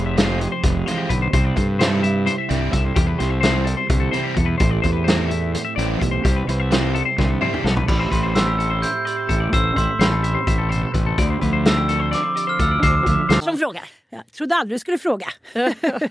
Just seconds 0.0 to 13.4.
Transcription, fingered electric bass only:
0, 0, Header, 1, 2, 480
1, 0, Start_track
1, 0, Tempo, 469116
1, 1366, Time_signature, 7, 3, 24, 8
1, 13714, End_track
2, 0, Start_track
2, 0, Title_t, "Fingered electric bass"
2, 0, Program_c, 0, 33
2, 0, Note_on_c, 0, 29, 79
2, 475, Note_off_c, 0, 29, 0
2, 650, Note_on_c, 0, 29, 73
2, 831, Note_off_c, 0, 29, 0
2, 1126, Note_on_c, 0, 35, 84
2, 1307, Note_off_c, 0, 35, 0
2, 1364, Note_on_c, 0, 36, 76
2, 1546, Note_off_c, 0, 36, 0
2, 1605, Note_on_c, 0, 43, 77
2, 2329, Note_off_c, 0, 43, 0
2, 2564, Note_on_c, 0, 36, 85
2, 2744, Note_off_c, 0, 36, 0
2, 2795, Note_on_c, 0, 36, 79
2, 2978, Note_off_c, 0, 36, 0
2, 3033, Note_on_c, 0, 40, 87
2, 3216, Note_off_c, 0, 40, 0
2, 3278, Note_on_c, 0, 36, 79
2, 3822, Note_off_c, 0, 36, 0
2, 3986, Note_on_c, 0, 36, 83
2, 4171, Note_off_c, 0, 36, 0
2, 4472, Note_on_c, 0, 40, 89
2, 4654, Note_off_c, 0, 40, 0
2, 4712, Note_on_c, 0, 33, 86
2, 4893, Note_off_c, 0, 33, 0
2, 4950, Note_on_c, 0, 40, 80
2, 5676, Note_off_c, 0, 40, 0
2, 5909, Note_on_c, 0, 33, 82
2, 6091, Note_off_c, 0, 33, 0
2, 6155, Note_on_c, 0, 35, 85
2, 6334, Note_off_c, 0, 35, 0
2, 6392, Note_on_c, 0, 36, 87
2, 6572, Note_off_c, 0, 36, 0
2, 6630, Note_on_c, 0, 36, 73
2, 7174, Note_off_c, 0, 36, 0
2, 7352, Note_on_c, 0, 36, 77
2, 7532, Note_off_c, 0, 36, 0
2, 7821, Note_on_c, 0, 35, 79
2, 8005, Note_off_c, 0, 35, 0
2, 8068, Note_on_c, 0, 33, 74
2, 8250, Note_off_c, 0, 33, 0
2, 8308, Note_on_c, 0, 33, 67
2, 9037, Note_off_c, 0, 33, 0
2, 9510, Note_on_c, 0, 33, 75
2, 9693, Note_off_c, 0, 33, 0
2, 9752, Note_on_c, 0, 33, 81
2, 9934, Note_off_c, 0, 33, 0
2, 9992, Note_on_c, 0, 33, 75
2, 10084, Note_off_c, 0, 33, 0
2, 10223, Note_on_c, 0, 33, 79
2, 10592, Note_off_c, 0, 33, 0
2, 10715, Note_on_c, 0, 33, 84
2, 11080, Note_off_c, 0, 33, 0
2, 11198, Note_on_c, 0, 33, 79
2, 11380, Note_off_c, 0, 33, 0
2, 11442, Note_on_c, 0, 38, 81
2, 11623, Note_off_c, 0, 38, 0
2, 11685, Note_on_c, 0, 38, 79
2, 12414, Note_off_c, 0, 38, 0
2, 12887, Note_on_c, 0, 38, 83
2, 13069, Note_off_c, 0, 38, 0
2, 13130, Note_on_c, 0, 38, 87
2, 13311, Note_off_c, 0, 38, 0
2, 13367, Note_on_c, 0, 38, 72
2, 13458, Note_off_c, 0, 38, 0
2, 13603, Note_on_c, 0, 38, 89
2, 13714, Note_off_c, 0, 38, 0
2, 13714, End_track
0, 0, End_of_file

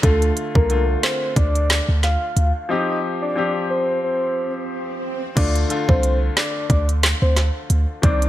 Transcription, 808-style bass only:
0, 0, Header, 1, 2, 480
1, 0, Start_track
1, 0, Tempo, 666667
1, 24, Time_signature, 4, 2, 24, 8
1, 5966, End_track
2, 0, Start_track
2, 0, Title_t, "808-style bass"
2, 0, Program_c, 0, 38
2, 24, Note_on_c, 0, 38, 107
2, 229, Note_off_c, 0, 38, 0
2, 398, Note_on_c, 0, 36, 87
2, 694, Note_off_c, 0, 36, 0
2, 982, Note_on_c, 0, 38, 93
2, 1303, Note_off_c, 0, 38, 0
2, 1358, Note_on_c, 0, 38, 87
2, 1564, Note_off_c, 0, 38, 0
2, 1704, Note_on_c, 0, 38, 95
2, 1819, Note_off_c, 0, 38, 0
2, 3864, Note_on_c, 0, 38, 109
2, 4070, Note_off_c, 0, 38, 0
2, 4239, Note_on_c, 0, 36, 98
2, 4535, Note_off_c, 0, 36, 0
2, 4822, Note_on_c, 0, 38, 94
2, 5144, Note_off_c, 0, 38, 0
2, 5199, Note_on_c, 0, 38, 92
2, 5404, Note_off_c, 0, 38, 0
2, 5545, Note_on_c, 0, 38, 93
2, 5660, Note_off_c, 0, 38, 0
2, 5784, Note_on_c, 0, 36, 104
2, 5966, Note_off_c, 0, 36, 0
2, 5966, End_track
0, 0, End_of_file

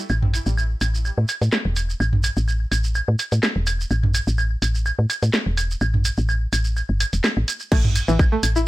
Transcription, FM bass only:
0, 0, Header, 1, 2, 480
1, 0, Start_track
1, 0, Tempo, 476190
1, 99, Time_signature, 4, 2, 24, 8
1, 8748, End_track
2, 0, Start_track
2, 0, Title_t, "FM bass"
2, 0, Program_c, 0, 39
2, 99, Note_on_c, 0, 33, 100
2, 401, Note_off_c, 0, 33, 0
2, 467, Note_on_c, 0, 33, 94
2, 761, Note_off_c, 0, 33, 0
2, 818, Note_on_c, 0, 33, 79
2, 1121, Note_off_c, 0, 33, 0
2, 1186, Note_on_c, 0, 45, 79
2, 1262, Note_off_c, 0, 45, 0
2, 1426, Note_on_c, 0, 45, 83
2, 1502, Note_off_c, 0, 45, 0
2, 1666, Note_on_c, 0, 28, 91
2, 1961, Note_off_c, 0, 28, 0
2, 2018, Note_on_c, 0, 33, 96
2, 2320, Note_off_c, 0, 33, 0
2, 2387, Note_on_c, 0, 33, 96
2, 2681, Note_off_c, 0, 33, 0
2, 2738, Note_on_c, 0, 33, 77
2, 3041, Note_off_c, 0, 33, 0
2, 3107, Note_on_c, 0, 45, 82
2, 3183, Note_off_c, 0, 45, 0
2, 3347, Note_on_c, 0, 45, 80
2, 3423, Note_off_c, 0, 45, 0
2, 3587, Note_on_c, 0, 28, 91
2, 3881, Note_off_c, 0, 28, 0
2, 3938, Note_on_c, 0, 33, 98
2, 4240, Note_off_c, 0, 33, 0
2, 4306, Note_on_c, 0, 33, 96
2, 4601, Note_off_c, 0, 33, 0
2, 4658, Note_on_c, 0, 33, 79
2, 4960, Note_off_c, 0, 33, 0
2, 5026, Note_on_c, 0, 45, 78
2, 5103, Note_off_c, 0, 45, 0
2, 5267, Note_on_c, 0, 45, 83
2, 5343, Note_off_c, 0, 45, 0
2, 5508, Note_on_c, 0, 28, 90
2, 5801, Note_off_c, 0, 28, 0
2, 5858, Note_on_c, 0, 33, 104
2, 6161, Note_off_c, 0, 33, 0
2, 6227, Note_on_c, 0, 33, 101
2, 6521, Note_off_c, 0, 33, 0
2, 6578, Note_on_c, 0, 33, 78
2, 6881, Note_off_c, 0, 33, 0
2, 6948, Note_on_c, 0, 31, 82
2, 7105, Note_off_c, 0, 31, 0
2, 7188, Note_on_c, 0, 28, 81
2, 7263, Note_off_c, 0, 28, 0
2, 7428, Note_on_c, 0, 33, 100
2, 7503, Note_off_c, 0, 33, 0
2, 7779, Note_on_c, 0, 33, 105
2, 8081, Note_off_c, 0, 33, 0
2, 8147, Note_on_c, 0, 33, 96
2, 8441, Note_off_c, 0, 33, 0
2, 8499, Note_on_c, 0, 33, 83
2, 8748, Note_off_c, 0, 33, 0
2, 8748, End_track
0, 0, End_of_file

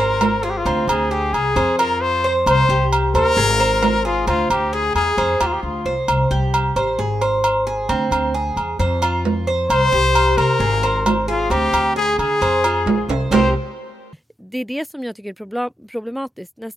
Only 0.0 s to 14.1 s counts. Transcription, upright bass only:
0, 0, Header, 1, 2, 480
1, 0, Start_track
1, 0, Tempo, 452148
1, 699, Time_signature, 4, 2, 24, 8
1, 14998, End_track
2, 0, Start_track
2, 0, Title_t, "Upright bass"
2, 0, Program_c, 0, 32
2, 0, Note_on_c, 0, 32, 100
2, 651, Note_off_c, 0, 32, 0
2, 695, Note_on_c, 0, 38, 116
2, 925, Note_off_c, 0, 38, 0
2, 930, Note_on_c, 0, 38, 101
2, 1390, Note_off_c, 0, 38, 0
2, 1411, Note_on_c, 0, 36, 83
2, 1643, Note_off_c, 0, 36, 0
2, 1655, Note_on_c, 0, 41, 114
2, 2575, Note_off_c, 0, 41, 0
2, 2614, Note_on_c, 0, 36, 119
2, 2845, Note_off_c, 0, 36, 0
2, 2853, Note_on_c, 0, 36, 96
2, 3313, Note_off_c, 0, 36, 0
2, 3335, Note_on_c, 0, 39, 92
2, 3565, Note_off_c, 0, 39, 0
2, 3574, Note_on_c, 0, 32, 110
2, 4494, Note_off_c, 0, 32, 0
2, 4533, Note_on_c, 0, 38, 113
2, 4764, Note_off_c, 0, 38, 0
2, 4776, Note_on_c, 0, 38, 90
2, 5233, Note_off_c, 0, 38, 0
2, 5255, Note_on_c, 0, 40, 90
2, 5485, Note_off_c, 0, 40, 0
2, 5492, Note_on_c, 0, 41, 108
2, 5724, Note_off_c, 0, 41, 0
2, 5738, Note_on_c, 0, 39, 80
2, 5955, Note_off_c, 0, 39, 0
2, 5975, Note_on_c, 0, 38, 78
2, 6193, Note_off_c, 0, 38, 0
2, 6215, Note_on_c, 0, 36, 77
2, 6433, Note_off_c, 0, 36, 0
2, 6455, Note_on_c, 0, 36, 102
2, 6685, Note_off_c, 0, 36, 0
2, 6695, Note_on_c, 0, 36, 93
2, 7152, Note_off_c, 0, 36, 0
2, 7175, Note_on_c, 0, 33, 87
2, 7404, Note_off_c, 0, 33, 0
2, 7417, Note_on_c, 0, 32, 99
2, 8334, Note_off_c, 0, 32, 0
2, 8376, Note_on_c, 0, 38, 107
2, 8604, Note_off_c, 0, 38, 0
2, 8611, Note_on_c, 0, 38, 99
2, 9070, Note_off_c, 0, 38, 0
2, 9092, Note_on_c, 0, 40, 91
2, 9322, Note_off_c, 0, 40, 0
2, 9335, Note_on_c, 0, 41, 106
2, 10253, Note_off_c, 0, 41, 0
2, 10293, Note_on_c, 0, 36, 107
2, 10522, Note_off_c, 0, 36, 0
2, 10536, Note_on_c, 0, 36, 94
2, 10992, Note_off_c, 0, 36, 0
2, 11012, Note_on_c, 0, 48, 93
2, 11242, Note_off_c, 0, 48, 0
2, 11249, Note_on_c, 0, 32, 108
2, 12170, Note_off_c, 0, 32, 0
2, 12210, Note_on_c, 0, 38, 120
2, 12440, Note_off_c, 0, 38, 0
2, 12451, Note_on_c, 0, 38, 102
2, 12909, Note_off_c, 0, 38, 0
2, 12934, Note_on_c, 0, 50, 87
2, 13163, Note_off_c, 0, 50, 0
2, 13177, Note_on_c, 0, 41, 111
2, 13633, Note_off_c, 0, 41, 0
2, 13652, Note_on_c, 0, 34, 86
2, 13870, Note_off_c, 0, 34, 0
2, 13891, Note_on_c, 0, 36, 84
2, 14110, Note_off_c, 0, 36, 0
2, 14128, Note_on_c, 0, 36, 98
2, 14355, Note_off_c, 0, 36, 0
2, 14998, End_track
0, 0, End_of_file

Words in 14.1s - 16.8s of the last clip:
det är det som jag tycker är problematiskt.